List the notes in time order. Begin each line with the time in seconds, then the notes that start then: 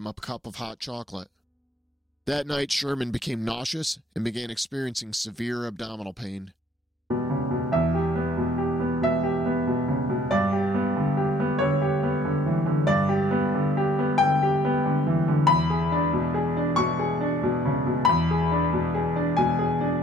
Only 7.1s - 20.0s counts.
Already playing: E2 B3 G4 D5
7.10 B2
7.30 C#3
7.51 B2
7.72 E2 E5
7.95 G4
8.16 B3
8.37 B2
8.58 G4
8.80 B3
9.02 B2 E5
9.24 G4
9.46 B3
9.67 B2
9.88 C#3
10.10 B2
10.31 G2 D5
10.53 G4
10.74 B3
10.96 D3
11.17 G4
11.40 B3
11.59 D3 C#5
11.82 G4
12.03 B3
12.25 D3
12.46 E3
12.66 D3
12.87 G2 D5
13.09 G4
13.31 B3
13.54 D3
13.77 G4
13.99 B3
14.18 D3 G5
14.43 G4
14.65 B3
14.86 D3
15.07 E3
15.28 D3
15.47 E2 B5
15.70 G#4
15.92 D4
16.13 B2
16.34 G#4
16.57 D4
16.76 B2 C#6
16.99 G#4
17.21 D4
17.43 B2
17.65 C#3
17.87 B2
18.05 B5
18.09 E2
18.31 G#4
18.51 D4
18.73 B2
18.95 G#4
19.16 D4
19.37 B2 G#5
19.59 G#4
19.81 D4